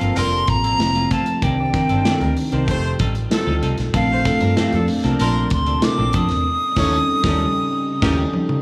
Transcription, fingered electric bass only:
0.01 G1
0.16 F1
0.48 A1
0.79 F1
1.42 C2
1.89 G1
2.21 D2
2.52 C2
2.68 F1
3.00 A1
3.47 D2
3.62 C2
3.78 B1
3.94 A#1
4.41 G2
4.73 F2
5.04 C2
5.20 A#1
5.51 D2
5.98 A#1
6.14 F2
6.30 E2
6.77 D#2
7.24 D#2
8.02 D#2

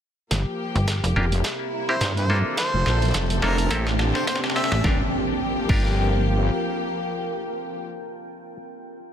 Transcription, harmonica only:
1.89 E4 C5
2.17 C5
2.58 C5
3.42 A#4
4.15 C5
4.28 C5
4.56 C5 E5

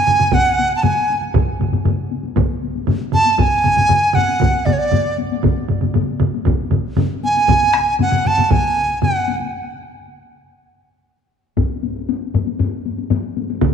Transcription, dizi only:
Already playing: G#5
0.34 F#5
0.76 A5
0.83 G#5
3.14 A5
3.33 A5
3.40 G#5
4.15 F#5
4.65 D5
4.73 C#5
4.78 D5
7.24 G#5
8.02 F#5
8.27 A5
8.44 A5
8.51 G#5
9.03 F#5

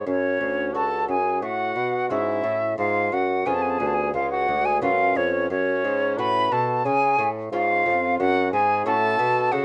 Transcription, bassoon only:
0.06 F#2
0.40 D2
0.74 C#2
1.08 F#2
1.43 A2
1.76 B2
2.11 G#2
2.44 A2
2.78 G#2
3.12 F#2
3.46 F2
3.80 D2
4.14 C#2
4.49 D2
4.82 F#2
5.16 F2
5.50 F#2
5.84 G#2
6.18 A2
6.51 B2
6.85 C#3
7.18 A2
7.52 G#2
7.86 F2
8.19 F#2
8.53 G#2
8.86 A2
9.19 B2
9.52 C#3

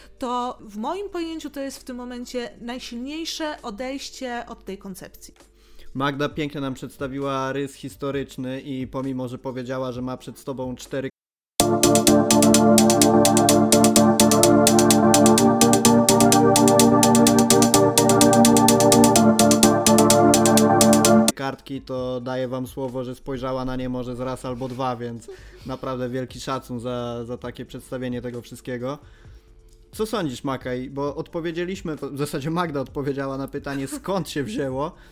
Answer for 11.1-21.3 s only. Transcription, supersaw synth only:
11.60 A3 D4 F4 D5 F5
11.83 A3 D4 F4 D5 F5
12.07 A3 D4 F4 D5 G5
12.31 A3 D4 F4 D5 A5
12.42 A3 D4 F4 D5 E5
12.54 A3 D4 F4 D5 F5
12.78 A3 D4 F4 G5
13.13 A3 D4 F4 D5 G5
13.25 A3 D4 F4 D5 G5
13.49 A3 D4 F4 D5 F5
13.72 A3 D4 F4 D5 F5
13.96 A3 D4 F4 D5 G5
14.20 A3 D4 F4 D5 A5
14.31 A3 D4 F4 D5 E5
14.43 A3 D4 F4 D5 F5
14.67 A3 D4 F4 D5 G5
15.02 A3 D4 F4 D5 G5
15.14 A3 D4 F4 D5 G5
15.38 A#3 D4 G4 D5 G5
15.61 A#3 D4 G4 D5 G5
15.85 A#3 D4 G4 D5 A5
16.09 A#3 D4 G4 D5 A#5
16.20 A#3 D4 G4 D5 F5
16.32 A#3 D4 G4 D5 G5
16.56 A#3 D4 G4 D5 A5
16.91 A#3 D4 G4 D5 A5
17.03 A#3 D4 G4 D5 A5
17.27 A#3 D4 G4 D5 G5
17.50 A#3 D4 G4 D5 G5
17.74 A#3 D4 G4 D5 A5
17.97 A#3 D4 G4 D5 A#5
18.09 A#3 D4 G4 D5 F5
18.21 A#3 D4 G4 D5 G5
18.45 A#3 D4 G4 D5 A5
18.68 A#3 D4 G4 D5 A5
18.92 A#3 D4 G4 D5 A5
19.16 A3 D4 F4 D5 F5
19.39 A3 D4 F4 D5 F5
19.63 A3 D4 F4 D5 G5
19.86 A3 D4 F4 D5 A5
19.98 A3 D4 F4 D5 E5
20.10 A3 D4 F4 D5 F5
20.34 A3 D4 F4 D5 G5
20.69 A3 D4 F4 D5 G5
20.81 A3 D4 F4 D5 G5
21.05 A3 D4 F4 D5 F5

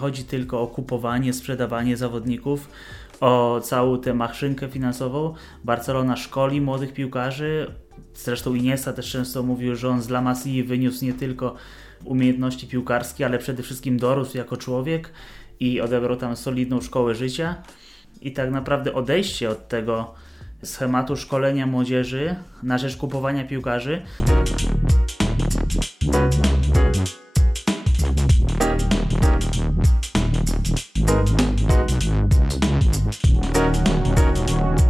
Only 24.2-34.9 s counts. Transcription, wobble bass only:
Already playing: D#1
24.59 D#1
25.20 D#1
25.70 D#1
26.01 C#2
26.94 F#2
27.98 C#2
28.29 D#1
28.91 D#1
29.10 D#1
29.53 D#1
30.14 D#1
30.65 D#1
30.95 G#1
31.88 B1
32.00 G#1
32.31 C#2
32.81 G#1
33.24 D#1
33.86 D#1
34.05 D#1
34.47 D#1

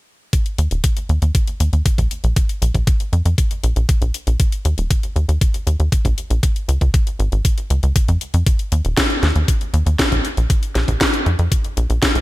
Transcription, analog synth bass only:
0.58 D#2
0.71 D#1
1.09 D#2
1.22 D#2
1.60 D#2
1.73 D#2
1.98 A#1
2.24 A#1
2.62 A#1
2.75 A#1
3.13 F2
3.25 F2
3.64 A#1
3.76 A#1
4.02 A#1
4.27 A#1
4.65 D#2
4.78 D#1
5.16 D#2
5.29 D#2
5.67 D#2
5.80 D#2
6.05 A#1
6.30 A#1
6.68 C#2
6.81 C#2
7.19 G#1
7.32 G#1
7.70 C#2
7.83 C#2
8.08 F2
8.34 F2
8.72 D#2
8.85 D#1
9.23 D#2
9.35 D#2
9.74 D#2
9.86 D#2
10.12 A#1
10.37 A#1
10.75 A#1
10.88 A#1
11.26 F2
11.39 F2
11.77 A#1
11.90 A#1
12.15 A#1

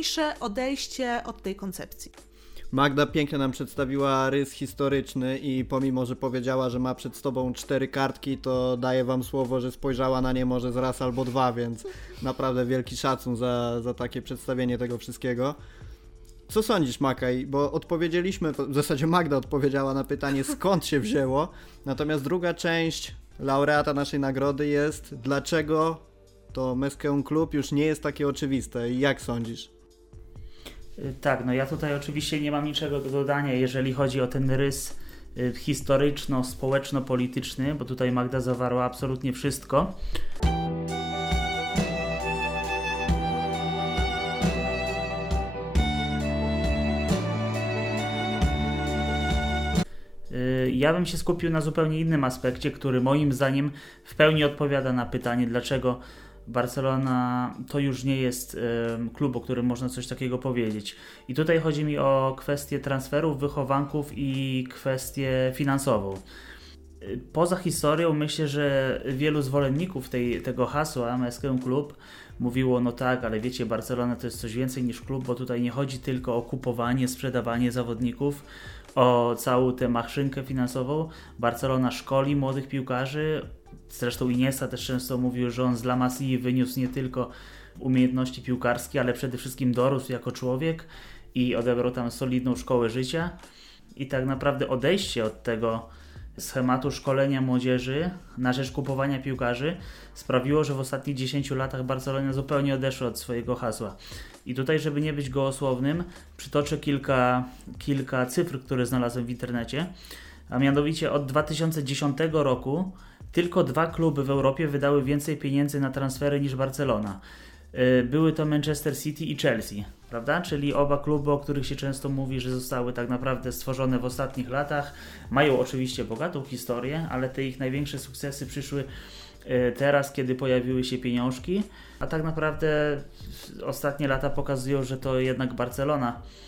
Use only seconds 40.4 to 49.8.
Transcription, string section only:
40.42 E3 B3 D4 G4
45.74 D3 A3 E4 F#4

